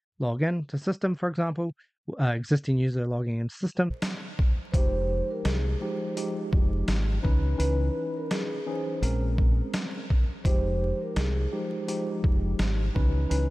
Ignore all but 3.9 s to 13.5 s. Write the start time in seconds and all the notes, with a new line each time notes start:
4.02 snare, closed hi-hat
4.39 kick
4.72 F1 F3 G#3 D#4 C5, kick, closed hi-hat
4.76 G4
5.31 A#4
5.44 C2 G#4, snare, closed hi-hat
5.79 F3 G#3 D#4 G4 C5
6.16 F3 G#3 D#4 G4, closed hi-hat
6.53 F1, kick
6.88 G#1, snare, closed hi-hat
7.22 C#2 E3 C#4 D#4 B4, kick
7.58 C#2 E3 C#4 D#4 B4, closed hi-hat
8.17 A#4
8.30 G#4, snare, closed hi-hat
8.66 E3 C#4 D#4 G#4 C5
9.02 A#1 G#3 C4 C#4 A#4, closed hi-hat
9.38 kick
9.74 snare, closed hi-hat
10.10 kick
10.44 F1 F3 G#3 D#4 G4 C5, kick, closed hi-hat
11.02 A#4
11.16 C2 G#4, snare, closed hi-hat
11.52 F3 G#3 D#4 G4 C5
11.87 F3 G#3 D#4 G4, closed hi-hat
12.24 F1, kick
12.59 G#1, snare, closed hi-hat
12.94 C#2 E3 C#4 D#4 B4, kick
13.29 C#2 E3 C#4 D#4 B4, closed hi-hat